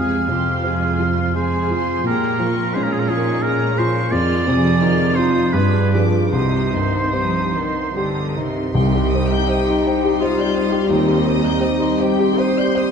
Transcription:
Already playing: grand piano F2, cello section F2, viola section G#3 G#4, violin section G#4 G#5, oboe F5
0.28 grand piano C3, viola section F3 F4, violin section G4 C6
0.64 viola section G#3 G#4, grand piano C4, violin section F4 G#5
0.99 viola section F3 F4, grand piano F4, violin section C6
1.35 viola section G#3 G#4, grand piano G#4, violin section G#4 G#5, oboe C5
1.70 viola section F3 F4, grand piano F4, violin section C6
2.04 grand piano A#2, cello section A#2, viola section G#3 G#4, violin section G4, oboe A#4
2.08 violin section A#5
2.39 grand piano F3, viola section F3 A#4, violin section F4 C#6
2.74 viola section G#3 G#4, grand piano C#4, violin section D#4 A#5, oboe C5
2.83 oboe A#4
2.92 oboe G#4
2.99 oboe A#4
3.08 viola section F3 A#4, grand piano F4, oboe G#4, violin section C#6
3.41 viola section G#3 G#4, violin section C#4 A#5, grand piano G#4, oboe A#4
3.77 viola section F3 A#4, grand piano F4, oboe C5, violin section C#6
4.10 grand piano F2, cello section F2, viola section D#3 G#4, violin section F4 F6, oboe D5
4.45 grand piano C3, viola section F3 F4, violin section G#4 D#6
4.80 viola section D#3 G#4, grand piano D#4, violin section F4 F6
5.15 viola section F3 F4, violin section D#4 D#6, grand piano F4, oboe C5
5.51 grand piano G2, cello section G2, viola section G3 G#4, violin section D4 B5, oboe B4
5.92 viola section F3 G4, grand piano F4 G#4, violin section D6
6.30 grand piano C2, cello section C3, viola section G3 G4, violin section D#4 D#6, oboe C5
6.72 grand piano G2, viola section D#3 D#4, violin section C6
7.13 cello section F3, viola section G3 G4, grand piano C4, violin section D#6
7.54 cello section D#3, viola section D#3 D#4, grand piano D#4, violin section C6
7.94 cello section D3, viola section G3 G4, grand piano G4, violin section D#6
8.35 cello section C3, viola section D#3 D#4, grand piano D#4, violin section C6
8.73 double bass section C2, tuba C2, cello section C2, grand piano C2, timpani C3, french horn section G3 D#4, viola section G3 D#4, clarinet G4, violin section G5 C6
8.93 grand piano G4, violin section C6
9.12 grand piano C5, violin section D#6
9.31 grand piano D#4, violin section G6
9.48 grand piano C5, violin section D#6
9.66 grand piano D#4, violin section C6
9.86 grand piano C5, violin section G5
10.04 grand piano G4, violin section C6
10.20 clarinet F4, grand piano C5, violin section F5 D#6
10.39 grand piano D5, violin section G6
10.56 grand piano C5, violin section D#6
10.72 grand piano G4, violin section C6
10.89 tuba D#2, grand piano D#2, double bass section D#2, cello section D#2, french horn section C4, clarinet D#4, viola section G4, violin section D#5 G5
11.07 grand piano G4, violin section C6
11.26 grand piano C5, violin section D#6
11.43 grand piano D#4, violin section G6
11.61 grand piano C5, violin section D#6
11.80 grand piano D#4, violin section C6
11.98 clarinet G4, grand piano C5, violin section G5
12.19 grand piano G4, violin section C6
12.38 grand piano C5, clarinet C5, violin section C6 D#6
12.58 grand piano D5, violin section G6
12.75 grand piano C5, violin section D#6

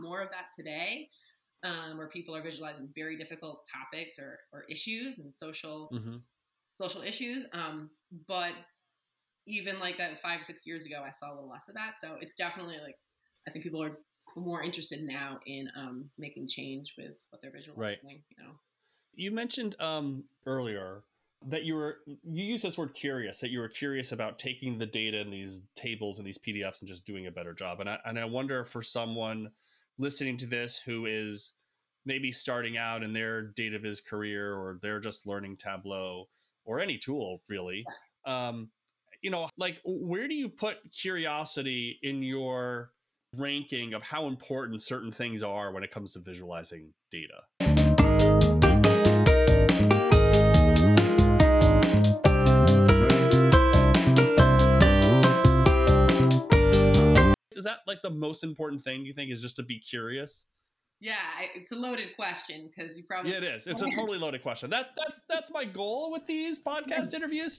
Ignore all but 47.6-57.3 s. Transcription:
Already playing: grand piano D4
47.66 fingered electric bass D2
47.76 grand piano D#4, snare, closed hi-hat
47.98 fingered electric bass G#1, alto saxophone G#3, hollow-body jazz guitar D#4, grand piano A#4, kick, closed hi-hat
48.19 tine electric piano G#3 G#4 A#4 D#5, grand piano G#4, closed hi-hat
48.41 fingered electric bass D#2, closed hi-hat
48.62 alto saxophone A#3, grand piano D#4, hollow-body jazz guitar G4, kick, snare, closed hi-hat
48.74 fingered electric bass G#2
48.83 tine electric piano G#3 G#4 A#4 D#5, grand piano D#4, alto saxophone D#4, hollow-body jazz guitar G#4, snare, closed hi-hat
49.05 fingered electric bass G#2, grand piano F4, snare, closed hi-hat
49.26 grand piano D#4, alto saxophone D#4, hollow-body jazz guitar A#4, kick, closed hi-hat
49.48 fingered electric bass G#1, grand piano D4, kick, closed hi-hat
49.68 grand piano D#4, snare, closed hi-hat
49.79 fingered electric bass G#2
49.91 alto saxophone A#3, hollow-body jazz guitar G4, closed hi-hat
50.10 fingered electric bass G#1, alto saxophone D#4, hollow-body jazz guitar G#4, grand piano A#4, kick, closed hi-hat
50.32 tine electric piano G#3 G#4 A#4 D#5, grand piano G#4, closed hi-hat
50.54 fingered electric bass D#2, kick, closed hi-hat
50.75 grand piano D#4, closed hi-hat
50.86 fingered electric bass G#2
50.96 alto saxophone G#3, tine electric piano G#3 G#4 A#4 D#5, grand piano D#4, hollow-body jazz guitar F4, snare, closed hi-hat
51.18 fingered electric bass G#2, grand piano F4, kick, closed hi-hat
51.39 alto saxophone G#3, grand piano D#4, hollow-body jazz guitar D#4, kick, closed hi-hat
51.60 fingered electric bass G#1, grand piano D4, kick, closed hi-hat
51.82 grand piano D#4, snare, closed hi-hat
51.93 fingered electric bass G#2
52.04 closed hi-hat
52.24 fingered electric bass C2, alto saxophone C4, grand piano D4, hollow-body jazz guitar G4, kick, closed hi-hat
52.45 tine electric piano C3 C4 G4 E5, grand piano C4, closed hi-hat
52.67 fingered electric bass G2, closed hi-hat
52.88 grand piano E4, alto saxophone E4, hollow-body jazz guitar A#4, kick, closed hi-hat
53.00 fingered electric bass C3
53.09 tine electric piano C3 C4 G4 E5, grand piano E4, snare, closed hi-hat
53.30 fingered electric bass C3, grand piano F4, closed hi-hat
53.51 grand piano E4, alto saxophone E4, hollow-body jazz guitar C5, kick, closed hi-hat
53.73 fingered electric bass C2, grand piano D4, kick, snare, closed hi-hat
53.94 grand piano E4, snare, closed hi-hat
54.06 fingered electric bass C3
54.16 alto saxophone D4, hollow-body jazz guitar A#4, snare, closed hi-hat
54.37 fingered electric bass C2, tine electric piano C3 C4 G4 E5, grand piano D4, alto saxophone E4, hollow-body jazz guitar C5, kick, closed hi-hat
54.58 grand piano C4, closed hi-hat
54.80 fingered electric bass G2, alto saxophone G4, hollow-body jazz guitar D5, kick, closed hi-hat
55.01 grand piano E4, closed hi-hat
55.13 fingered electric bass C3
55.23 grand piano E4, alto saxophone E4, hollow-body jazz guitar C5, snare, closed hi-hat
55.44 fingered electric bass C3, grand piano F4, kick, closed hi-hat
55.65 alto saxophone C4, grand piano E4, hollow-body jazz guitar G4, kick, closed hi-hat
55.87 fingered electric bass C2, grand piano D4, kick, closed hi-hat
56.07 grand piano E4, snare, closed hi-hat
56.19 fingered electric bass C3
56.31 closed hi-hat
56.50 fingered electric bass G1, alto saxophone D4, grand piano A#4, hollow-body jazz guitar A#4, kick, closed hi-hat
56.72 tine electric piano G3 G4 A#4 D5, grand piano G4, closed hi-hat
56.94 fingered electric bass D2, closed hi-hat
57.15 grand piano D4, alto saxophone G4, hollow-body jazz guitar C5, kick, closed hi-hat
57.25 fingered electric bass G2

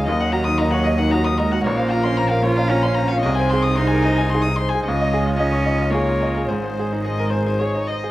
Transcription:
Already playing: analog synth pad D#4, harp D#5
0.06 double bass D#2, grand piano D#2, cello F#3, harp D#4, analog synth pad A#4 D#5, violin D#5
0.19 harp A#4, grand piano D#5, violin F#5
0.32 grand piano F#4, violin A#5
0.44 grand piano D#4, violin D#6
0.58 harp D#4, grand piano D#5, violin A#5
0.71 grand piano C#5, harp D#5, violin F#5
0.84 violin D#5, harp D#5, grand piano D#5
0.98 grand piano D#4, harp D#5, violin F#5
1.11 harp D#4, grand piano F#4, violin A#5
1.25 grand piano D#4, harp A#4, violin D#6
1.38 cello G#3, harp A#4, grand piano D#5, violin A#5
1.50 harp F#4, grand piano F#4, violin F#5
1.64 double bass A#1, grand piano A#1, cello A#3, analog synth pad C#4 C5, harp A#4, violin C#5
1.77 grand piano C5, violin F5, harp F5
1.90 grand piano F4, violin A#5
2.03 grand piano C#4, violin C6
2.17 harp A#4, grand piano C5, violin A#5
2.30 grand piano A#4, violin F5, harp A#5
2.43 cello F4, grand piano C5, violin C#5, harp A#5
2.56 grand piano C#4, violin F5, harp A#5
2.69 cello C#4, grand piano F4, harp A#4, violin A#5
2.82 grand piano C#4, harp F5, violin C6
2.94 grand piano C5, harp F5, violin A#5
3.08 harp C#5, violin F5
3.12 grand piano F4
3.20 double bass C2, cello C4, analog synth pad D#4, harp G#4, violin D#5
3.24 grand piano C2, analog synth pad G#4
3.34 harp D#5, violin G#5
3.39 grand piano C5
3.50 grand piano G#4, violin C6
3.62 violin D#6
3.66 grand piano D#4
3.76 cello D#4, harp G#4, grand piano C5, violin C6
3.87 violin G#5, harp G#5
3.93 grand piano A#4
4.02 violin D#5, harp G#5
4.07 grand piano C5
4.16 violin G#5, harp G#5
4.21 grand piano D#4
4.30 harp G#4, violin C6
4.34 grand piano G#4
4.42 harp D#5, violin D#6
4.48 grand piano D#4
4.56 harp D#5, violin C6
4.61 grand piano C5
4.69 harp C5, violin G#5
4.74 grand piano G#4
4.83 double bass C#2, cello G#3, harp C#4, analog synth pad F4 C#5, violin D#5
4.88 grand piano C#2
4.96 harp G#4
5.01 grand piano D#5
5.14 grand piano G#4
5.26 grand piano F4
5.34 harp C#4, cello C#4, violin D#5
5.39 grand piano D#5
5.50 harp C#5, grand piano C#5
5.64 harp C#5, grand piano D#5
5.78 grand piano F4, harp C#5
5.90 cello A#3, harp C#4, grand piano G#4, violin C#5
6.06 grand piano F4, harp G#4
6.20 harp G#4, grand piano D#5
6.34 harp F4, grand piano G#4
6.47 double bass G#1, grand piano G#2, cello G#3, harp G#4, analog synth pad G#4 C5, violin C5
6.62 grand piano C5, harp D#5
6.79 grand piano G#4
6.92 grand piano D#4
7.03 harp G#4, grand piano C5, violin D#5
7.19 grand piano A#4, harp G#5
7.30 violin C5, grand piano C5, harp G#5
7.46 grand piano D#4, harp G#5
7.59 harp G#4, grand piano G#4, violin C#5
7.75 grand piano D#4, harp D#5
7.87 grand piano C5, violin D#5, harp D#5
8.04 grand piano G#4, harp C5

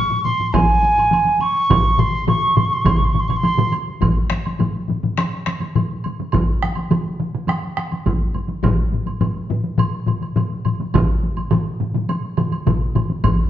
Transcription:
Already playing: piccolo C#6
0.10 taiko low-mid, taiko high
0.24 piccolo C6, taiko low-mid, taiko high
0.40 taiko low-mid, taiko high
0.47 piccolo C6
0.53 piccolo G#5, taiko, taiko low-mid, taiko high, high woodblock
0.69 taiko high
0.83 taiko high
0.97 taiko low-mid, taiko high, high woodblock
1.11 taiko high, high woodblock
1.25 taiko high
1.40 piccolo C#6, taiko high, high woodblock
1.56 taiko high
1.70 taiko, taiko low-mid, taiko mid, taiko high, high woodblock
1.85 taiko high
1.98 piccolo C6, taiko low-mid, taiko mid, taiko high
2.14 taiko high
2.27 piccolo C#6, taiko low-mid, taiko mid, taiko high, high woodblock
2.43 taiko high
2.56 piccolo C6, taiko low-mid, taiko mid
2.65 piccolo C#6
2.71 piccolo C6, taiko high
2.82 piccolo C#6, taiko, taiko low-mid, taiko mid, taiko high
2.86 piccolo C6, high woodblock
2.97 piccolo C#6, taiko low-mid, taiko mid
3.04 piccolo C6
3.13 piccolo C#6, taiko low-mid, taiko mid, taiko high
3.20 piccolo C6
3.28 piccolo C#6, taiko low-mid, taiko mid, taiko high, high woodblock
3.37 piccolo C6
3.43 taiko high, high woodblock
3.58 taiko low-mid, taiko mid, taiko high
3.72 taiko high, high woodblock
3.88 taiko high
4.01 taiko, taiko low-mid, taiko high, high woodblock
4.30 taiko rim, taiko high
4.45 taiko high, high woodblock
4.59 taiko low-mid, taiko high, high woodblock
4.88 taiko low-mid, taiko high
5.03 taiko low-mid, taiko high
5.18 taiko rim, taiko high, high woodblock
5.46 taiko rim, taiko high, high woodblock
5.61 taiko high, high woodblock
5.75 taiko low-mid, taiko high, high woodblock
6.04 taiko high, high woodblock
6.20 taiko high
6.32 taiko, taiko mid, taiko high, high woodblock
6.62 taiko rim, taiko high
6.75 taiko high, high woodblock
6.91 taiko mid, taiko high, high woodblock
7.20 taiko mid, taiko high
7.35 taiko mid
7.48 taiko rim, taiko high, high woodblock
7.77 taiko rim, taiko high, high woodblock
7.92 taiko high, high woodblock
8.06 taiko, taiko mid, taiko high, high woodblock
8.34 taiko high, high woodblock
8.49 taiko high
8.63 taiko, taiko low-mid, taiko high, high woodblock
8.92 taiko low-mid, taiko high
9.06 taiko low-mid, taiko high, high woodblock
9.21 taiko low-mid, taiko high, high woodblock
9.50 taiko low-mid, taiko high
9.64 taiko high
9.78 taiko low-mid, taiko high, high woodblock
10.06 taiko low-mid, taiko high, high woodblock
10.22 taiko high, high woodblock
10.36 taiko low-mid, taiko high, high woodblock
10.65 taiko low-mid, taiko high, high woodblock
10.81 taiko high
10.94 taiko, taiko low-mid, taiko mid, taiko high, high woodblock
11.24 taiko high
11.37 taiko high, high woodblock
11.51 taiko low-mid, taiko mid, taiko high, high woodblock
11.80 taiko low-mid, taiko mid, taiko high
11.94 taiko low-mid, taiko mid, taiko high
12.09 taiko high, high woodblock
12.37 taiko low-mid, taiko mid, taiko high, high woodblock
12.52 taiko high, high woodblock
12.67 taiko, taiko low-mid, taiko mid, taiko high, high woodblock
12.95 taiko low-mid, taiko mid, taiko high, high woodblock
13.10 taiko high
13.24 taiko, taiko low-mid, taiko high, high woodblock

